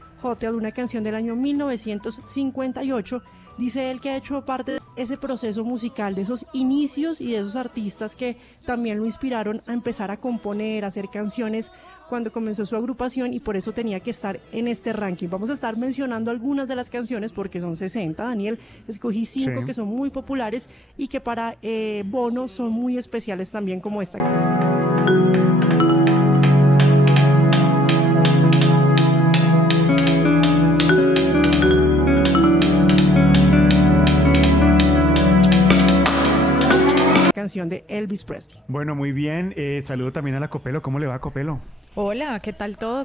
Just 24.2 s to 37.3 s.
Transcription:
24.20 29.53 C#3 medium
24.20 35.35 E3 medium
24.20 29.52 F#3 medium
24.20 29.52 B3 medium
24.20 29.53 E4 medium
24.20 35.35 E4 medium
24.20 35.34 G#4 medium
24.25 closed hi-hat medium
24.62 closed hi-hat medium
24.98 closed hi-hat medium
25.07 25.29 F#4 medium
25.34 closed hi-hat medium
25.62 closed hi-hat soft
25.71 closed hi-hat medium
25.80 25.86 E4 medium
25.90 25.95 E4 medium
26.07 closed hi-hat medium
26.43 closed hi-hat medium
26.80 closed hi-hat medium
27.07 closed hi-hat soft
27.16 closed hi-hat medium
27.53 closed hi-hat medium
27.89 closed hi-hat medium
28.25 closed hi-hat medium
28.53 closed hi-hat soft
28.61 closed hi-hat medium
28.98 closed hi-hat medium
29.34 closed hi-hat medium
29.52 35.34 D2 medium
29.70 37.31 B3 medium
29.70 closed hi-hat medium
29.84 37.31 F#3 medium
29.89 30.24 C#4 medium
29.98 closed hi-hat soft
30.07 closed hi-hat medium
30.24 30.96 D4 medium
30.24 37.31 E4 medium
30.43 closed hi-hat medium
30.80 closed hi-hat medium
30.89 31.11 F#4 medium
30.98 31.33 C#4 medium
31.16 closed hi-hat medium
31.34 32.05 D4 medium
31.44 closed hi-hat soft
31.53 closed hi-hat medium
31.62 31.68 F#4 medium
31.71 31.77 F#4 medium
32.07 32.42 C#4 medium
32.25 closed hi-hat medium
32.35 32.40 E4 medium
32.43 33.14 D4 medium
32.43 32.50 E4 medium
32.62 closed hi-hat medium
32.89 closed hi-hat soft
32.98 closed hi-hat medium
33.16 33.51 C#4 medium
33.35 closed hi-hat medium
33.53 34.24 D4 medium
33.71 closed hi-hat medium
34.07 closed hi-hat medium
34.25 34.60 C#4 medium
34.35 closed hi-hat soft
34.43 closed hi-hat medium
34.61 35.33 D4 medium
34.80 closed hi-hat medium
35.16 closed hi-hat medium
35.34 37.31 C#3 medium
35.34 riser medium
35.44 shaker medium
35.52 closed hi-hat medium
35.70 36.05 C#4 medium
35.70 cross-stick medium
35.80 closed hi-hat soft
35.88 closed hi-hat medium
36.06 36.78 C#4 medium
36.06 clap loud
36.16 shaker medium
36.25 closed hi-hat medium
36.44 37.31 G#4 medium
36.61 closed hi-hat medium
36.70 36.93 F#4 medium
36.70 cross-stick soft
36.79 37.14 C#4 medium
36.89 shaker medium
36.97 closed hi-hat medium
37.16 37.31 C#4 medium
37.16 cross-stick medium
37.25 closed hi-hat soft

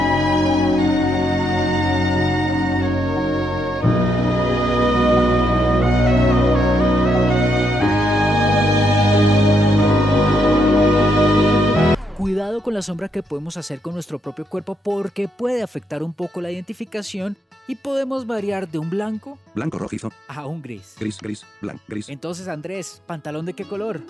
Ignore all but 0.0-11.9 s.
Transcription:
0.00 3.60 F#1 medium
0.00 1.77 F#2 medium
0.00 3.60 F#2 medium
0.00 3.48 F#3 medium
0.00 3.64 F#3 medium
0.00 3.52 D#4 medium
0.00 3.60 D#4 medium
0.00 0.78 G#5 medium
0.00 0.51 B5 medium
0.00 0.79 B5 medium
0.11 0.66 C#3 soft
0.45 1.00 C#4 soft
0.78 1.34 D#4 soft
0.78 2.83 F#5 medium
0.78 2.83 A#5 medium
0.78 2.84 A#5 medium
1.14 1.68 F#4 soft
1.48 2.02 D#4 soft
1.82 3.80 F#2 soft
2.15 2.70 C#3 soft
2.50 3.04 C#4 soft
2.82 3.37 D#4 soft
2.82 3.84 A#4 medium
2.82 3.82 C#5 medium
3.17 3.71 F#4 soft
3.50 3.84 D#4 soft
3.83 5.78 B1 medium
3.83 7.78 B1 medium
3.83 5.29 B2 medium
3.83 7.77 B2 medium
3.83 4.80 F#3 medium
3.83 7.77 F#3 medium
3.83 4.30 D#4 medium
3.83 5.78 B4 medium
3.83 5.84 D#5 loud
3.83 7.78 D#5 medium
3.83 5.83 D#5 medium
4.18 4.71 F#2 soft
4.33 4.83 G#4 medium
4.50 5.03 B3 soft
4.82 5.83 G#3 medium
4.82 5.36 D#4 medium
4.82 5.33 F#4 medium
5.17 5.69 F#4 soft
5.33 5.82 E4 medium
5.50 6.02 D#4 soft
5.82 7.77 B1 medium
5.82 6.80 F#3 medium
5.82 8.79 D#4 medium
5.82 6.08 D#5 medium
5.82 6.06 F#5 medium
5.82 6.08 F#5 medium
6.07 6.32 C#5 medium
6.07 6.34 E5 medium
6.07 6.32 E5 medium
6.16 6.69 F#2 soft
6.30 6.57 B4 medium
6.30 6.56 D#5 medium
6.30 6.57 D#5 medium
6.48 7.01 B3 soft
6.55 6.81 A#4 medium
6.55 6.82 C#5 medium
6.55 6.81 C#5 medium
6.80 7.79 F#3 medium
6.80 7.35 D#4 soft
6.80 7.07 B4 medium
6.80 7.06 D#5 medium
6.80 7.07 D#5 medium
7.05 7.31 C#5 medium
7.05 7.31 E5 medium
7.05 7.30 E5 medium
7.15 7.68 F#4 medium
7.30 7.79 D#5 medium
7.30 7.81 F#5 medium
7.30 7.83 F#5 loud
7.48 7.81 D#4 soft
7.80 11.75 G#1 medium
7.80 9.75 G#2 medium
7.80 11.75 G#2 medium
7.80 8.31 G#3 medium
7.80 11.71 G#3 medium
7.80 11.71 D#4 medium
7.80 9.75 D#5 loud
7.80 9.78 G#5 loud
7.80 9.51 G#5 loud
8.15 8.68 D#3 soft
8.31 8.81 A#3 medium
8.48 9.01 B3 medium
8.80 9.29 B3 medium
8.80 9.33 D#4 medium
8.80 9.77 D#4 medium
9.14 9.66 G#4 medium
9.30 10.74 C#4 medium
9.47 9.99 D#4 medium
9.78 11.71 G#2 medium
9.78 11.75 F#4 medium
9.78 10.74 B4 medium
9.78 10.75 D#5 medium
9.78 10.73 D#5 loud
10.12 10.64 D#3 medium
10.45 10.97 B3 medium
10.75 11.25 B3 medium
10.75 11.29 D#4 medium
10.75 11.72 B4 loud
10.75 11.73 D#5 loud
10.75 11.77 D#5 loud
11.10 11.62 G#4 medium
11.26 11.75 B3 medium
11.43 11.75 D#4 medium
11.74 11.95 E1 medium
11.74 11.95 E2 loud
11.74 11.95 E2 medium
11.74 11.95 G#3 medium
11.74 11.95 E4 medium
11.74 11.95 F#4 loud
11.74 11.95 B4 loud
11.74 11.95 E5 loud

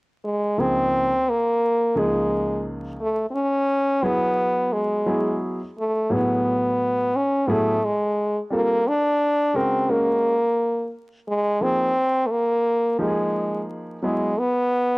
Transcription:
0.25 0.61 G#3 medium
0.58 1.10 C#2 medium
0.58 1.10 F3 medium
0.58 1.10 A#3 medium
0.58 1.31 C4 loud
0.58 1.11 D#4 medium
0.58 1.11 G#4 medium
1.29 2.00 A#3 medium
1.95 2.94 C#2 medium
1.95 2.94 F3 medium
1.95 2.66 G#3 medium
1.95 2.95 A#3 medium
1.95 2.95 D#4 medium
1.95 2.95 G#4 medium
3.01 3.28 A3 medium
3.30 3.36 C4 medium
3.34 4.05 C#4 loud
4.03 5.01 F#3 medium
4.03 5.01 B3 medium
4.03 4.74 B3 medium
4.03 5.02 E4 medium
4.03 5.02 G#4 medium
4.73 5.41 G#3 medium
5.06 5.58 F#3 medium
5.06 5.59 B3 medium
5.06 5.59 E4 medium
5.06 5.59 G#4 medium
5.79 6.14 A3 medium
6.10 7.08 A2 medium
6.10 7.08 F#3 medium
6.10 7.09 B3 medium
6.10 7.17 B3 medium
6.10 7.09 E4 medium
6.10 7.09 G#4 medium
7.16 7.51 C#4 medium
7.47 7.75 A2 medium
7.47 7.75 F#3 medium
7.47 7.86 A3 medium
7.47 7.75 B3 medium
7.47 7.75 E4 medium
7.47 7.76 G#4 medium
7.84 8.40 G#3 medium
8.50 8.78 G3 medium
8.50 8.89 A#3 medium
8.50 8.78 C4 medium
8.50 8.79 F4 medium
8.50 8.79 A4 medium
8.88 9.57 D4 loud
9.54 10.07 C#3 medium
9.54 9.87 G#3 medium
9.54 9.93 C4 medium
9.54 9.88 F#4 medium
9.54 9.89 A#4 medium
9.88 10.32 G#3 medium
9.88 10.94 A#3 medium
9.88 10.32 C#4 medium
9.88 10.33 F#4 medium
9.88 10.33 A#4 medium
11.28 11.64 G#3 medium
11.61 11.88 F3 medium
11.61 11.89 A#3 medium
11.61 12.28 C4 loud
11.61 11.89 D#4 medium
11.61 11.89 G#4 medium
12.27 12.32 A3 medium
12.31 13.00 A#3 medium
12.99 13.98 F3 medium
12.99 13.65 G#3 medium
12.99 13.98 A#3 medium
12.99 13.98 D#4 medium
12.99 13.09 G4 medium
13.07 14.02 G#4 medium
14.02 14.30 F#3 medium
14.02 14.40 G#3 medium
14.02 14.30 B3 medium
14.02 14.30 E4 medium
14.02 14.31 G#4 medium
14.39 14.98 B3 medium

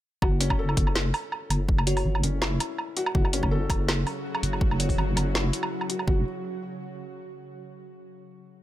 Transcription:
0.22 0.76 F#1 loud
0.22 0.39 F#4 loud
0.22 kick loud
0.22 low woodblock medium
0.40 0.57 C#4 loud
0.40 closed hi-hat medium
0.50 kick medium
0.50 low woodblock medium
0.59 1.30 A4 loud
0.69 low woodblock medium
0.77 1.13 F#1 medium
0.77 kick loud
0.77 closed hi-hat medium
0.87 low woodblock medium
0.96 snare loud
1.14 open hi-hat soft
1.14 low woodblock medium
1.32 low woodblock medium
1.50 2.04 F#1 loud
1.50 closed hi-hat medium
1.50 low woodblock medium
1.69 kick loud
1.78 low woodblock medium
1.87 2.23 F#4 medium
1.87 2.04 C#5 medium
1.87 closed hi-hat medium
1.97 open hi-hat soft
1.97 low woodblock medium
2.05 2.22 G1 loud
2.15 low woodblock medium
2.23 2.59 F#1 medium
2.23 2.40 C#4 medium
2.23 closed hi-hat medium
2.42 2.95 E4 medium
2.42 snare loud
2.42 low woodblock medium
2.60 closed hi-hat medium
2.60 low woodblock medium
2.78 low woodblock medium
2.97 3.08 F#4 loud
2.97 closed hi-hat medium
3.06 low woodblock medium
3.15 3.69 F#1 loud
3.15 6.05 C#3 medium
3.15 6.05 F#3 medium
3.15 3.32 F#4 loud
3.15 6.05 F#4 medium
3.15 kick loud
3.25 low woodblock soft
3.33 3.50 C#4 loud
3.33 closed hi-hat medium
3.43 kick medium
3.43 low woodblock medium
3.51 4.23 A4 loud
3.70 4.05 F#1 medium
3.70 kick loud
3.70 closed hi-hat medium
3.70 low woodblock medium
3.89 snare loud
3.89 low woodblock medium
4.07 open hi-hat soft
4.07 low woodblock medium
4.35 low woodblock medium
4.43 4.97 F#1 loud
4.43 closed hi-hat medium
4.53 low woodblock medium
4.61 kick loud
4.71 low woodblock soft
4.80 4.97 C#5 medium
4.80 closed hi-hat medium
4.89 kick medium
4.89 open hi-hat soft
4.98 5.15 G1 loud
4.98 low woodblock medium
5.16 5.52 F#1 medium
5.16 5.33 C#4 medium
5.16 closed hi-hat medium
5.16 low woodblock medium
5.34 5.51 E4 medium
5.34 snare loud
5.34 low woodblock medium
5.53 closed hi-hat medium
5.63 low woodblock medium
5.81 low woodblock medium
5.89 6.06 F#4 medium
5.89 closed hi-hat medium
5.99 low woodblock soft
6.07 6.24 F#1 loud
6.07 6.25 F#4 medium
6.07 kick loud

